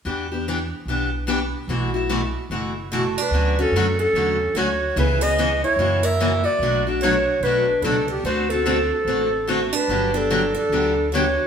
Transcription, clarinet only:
X:1
M:4/4
L:1/8
Q:"Swing" 1/4=146
K:D
V:1 name="Clarinet"
z8 | z6 F B- | B A2 A3 c2 | B _e2 c2 =e2 d- |
d z c2 B2 A G | =c A4- A F B- | B A2 A3 c2 |]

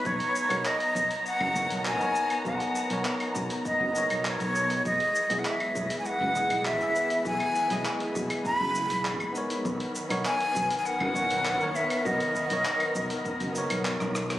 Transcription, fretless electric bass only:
X:1
M:4/4
L:1/16
Q:1/4=100
K:B
V:1 name="Fretless electric bass" clef=bass
B,,, z2 B,,, z2 B,,, z2 F,,,2 B,,,2 F,,, z2 | B,,, z2 B,,, z2 B,,, z2 F,,,2 B,,,2 B,,,3 | B,,, z2 B,,, z2 B,,, z2 F,,,2 B,,,2 F,,, z2 | B,,, z2 B,,, z2 B,,, z2 F,,,2 B,,,2 F,,, z2 |
B,,, z2 B,,, z2 B,,, z2 F,,,2 B,,,2 F,,, z2 | B,,, z2 B,,, z2 B,,, z2 F,,,2 B,,,2 B,,,3 |]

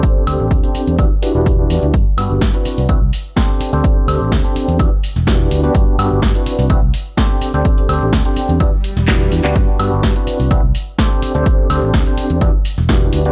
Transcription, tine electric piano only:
X:1
M:4/4
L:1/16
Q:1/4=126
K:Dmix
V:1 name="Tine electric piano"
[CDGAc]2 [CDGAc]3 [CDGAc]3 [DEFGB] z [DEFGB] [DEFGB]2 [DEFGB]3 | z2 [B,DFGB]3 [CDEFB]3 [CDEFB] z3 [CDGAc]3 [CDGAc]- | [CDGAc]2 [CDGAc]3 [CDGAc]3 [DEFGB] z3 [DEFGB]3 [B,DFGB]- | [B,DFGB]2 [B,DFGB]3 [CDEFB]3 [CDEFB] z3 [CDGAc]3 [CDGAc]- |
[CDGAc]2 [CDGAc]3 [CDGAc]3 [DEFGB] z3 [DEFGB]3 [B,DFGB]- | [B,DFGB]2 [B,DFGB]3 [CDEFB]3 [CDEFB] z3 [CDGAc]3 [CDGAc]- | [CDGAc]2 [CDGAc]3 [CDGAc]3 [DEFGB] z3 [DEFGB]3 [B,DFGB] |]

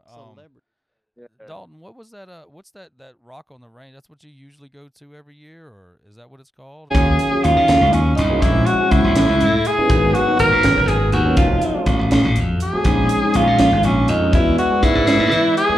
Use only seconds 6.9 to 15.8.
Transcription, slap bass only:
X:1
M:6/8
L:1/16
Q:3/8=81
K:Ebdor
V:1 name="Slap bass" clef=bass
E,,2 z2 E,, E, E,, D,, E,,2 C,,2 | B,,,2 z2 D,, B,,, =A,,, ^C,, =A,,2 z2 | A,,,2 z2 A,,, A,, A,,, G,,, A,,,2 E,,2 | F,,,2 z2 =A,,, A,,, A,,, A,,, F,,2 z2 |
B,,,2 z2 B,,, B,, B,,, A,,, B,,,2 F,,2 | =E,,2 z2 ^G,, G,, G,, G,, =E,2 z2 |]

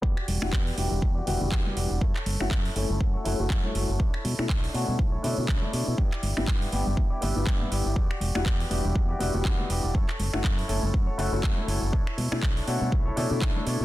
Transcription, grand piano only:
X:1
M:4/4
L:1/16
Q:"Swing 16ths" 1/4=121
K:Edor
V:1 name="Grand piano"
z3 [G,DEF] z2 [G,DEG]2 z2 [G,DEF] [G,DEF]2 [G,DEf]3 | z3 [A,CEF] z2 [A,CEA]2 F2 [A,CEF] [A,CEF]2 [A,CEF]3 | z3 [A,CDE] z2 [A,CDF]2 [CDE]2 [A,CDE] [A,CDE]2 [A,DEc]3 | z3 [G,B,DE] z2 [G,B,DG]2 [G,B,E]2 [G,B,DE] [G,B,DE]2 [G,B,DE]3 |
z3 [G,DEF] z2 [G,DEG]2 z2 [G,DEF] [G,DEF]2 [G,DEf]3 | z3 [A,CEF] z2 [A,CEA]2 [A,CEF]2 [A,CEF] [A,CEF]2 [A,CEF]3 | z3 [A,CDE] z2 [A,CDF]2 A,2 [A,CDE] [A,CDE]2 [A,DEc]3 |]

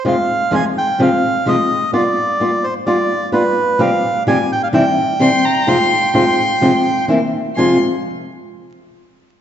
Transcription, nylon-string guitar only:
X:1
M:4/4
L:1/8
Q:1/4=128
K:Fm
V:1 name="Nylon-string guitar" clef=bass
[F,,C,F,A,CF] z [F,,C,F,A,CF] z [F,,C,F,A,CF] z [F,,C,F,A,CF] z | [G,=B,F] z [G,B,F] z [G,B,F] z [G,B,F] z | [C,F,G,CG] z [C,F,G,CG] z [C,=E,G,C=E] z [C,E,G,CE] z | [F,,C,F,A,CF] z [F,,C,F,A,CF] z [F,,C,F,A,CF] z [C,=E,B,C=E] z |
[F,,C,F,A,CF] z6 z |]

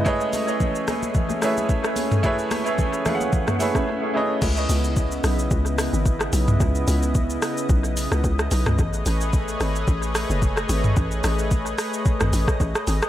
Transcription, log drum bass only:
X:1
M:4/4
L:1/16
Q:"Swing 16ths" 1/4=110
K:C#m
V:1 name="Log drum bass" clef=bass
z16 | z16 | C,,2 C,,4 B,,,2 C,,3 G,,,3 B,,,2 | C,,2 C,,4 z2 B,,,3 C,, C,,2 B,,, C,, |
A,,,2 A,,,4 G,,,2 A,,,3 F,,,3 G,,,2 | A,,,2 A,,,4 z3 G,,, A,,, z A,,, z G,,, z |]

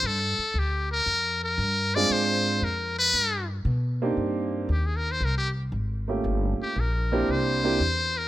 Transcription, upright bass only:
X:1
M:4/4
L:1/8
Q:"Swing" 1/4=116
K:Gm
V:1 name="Upright bass" clef=bass
G,, z D,,2 F,,2 G,,2 | _A,,2 F,,2 G,,2 =B,,2 | [K:Gphr] G,,2 E,,2 C,,2 A,,,2 | G,,, z B,,,2 C,,2 =E,,2 |]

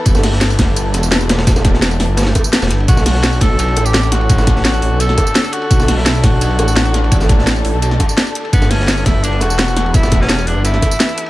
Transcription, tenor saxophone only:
X:1
M:4/4
L:1/16
Q:1/4=170
K:Bm
V:1 name="Tenor saxophone"
z16 | z16 | F2 F4 A4- A G3 F2- | F4 F4 A6 F2- |
F3 E3 F8- F2- | F6 z8 z2 | B,2 C4 E2 D2 F6 | E3 C3 D2 E8 |]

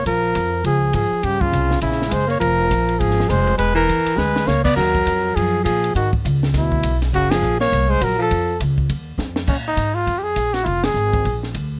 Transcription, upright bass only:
X:1
M:4/4
L:1/8
Q:"Swing" 1/4=204
K:Bbm
V:1 name="Upright bass" clef=bass
B,,,2 F,,2 D,,2 A,, z | =G,,2 C,,2 B,,,2 _G,,,2 | F,,,2 B,,,2 A,,,2 F,,,2 | =E,,,2 =E,, z =D,,2 _D,,2 |
E,,2 F,,2 G,,2 B,,2 | A,,2 D,,2 =D,,2 =B,,,2 | G,,,2 B,,,2 C,,2 B,,,2 | F,,2 D,,2 E,,2 F,,2 |
B,,2 A,,2 F,,2 B,,,2 | F,,,2 A,,,2 B,,,2 =D,,2 |]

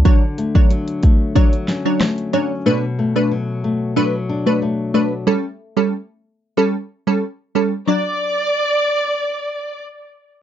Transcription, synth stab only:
X:1
M:4/4
L:1/16
Q:1/4=92
K:D
V:1 name="Synth stab"
[F,Dc] z2 [F,Dc] z4 [F,Dc] z2 [F,Dc] z2 [F,Dc] z | [A,DB] z2 [A,DB] z4 [A,DB] z2 [A,DB] z2 [A,DB] z | [G,CA] z2 [G,CA] z4 [G,CA] z2 [G,CA] z2 [G,CA] z | [F,Dd]16 |]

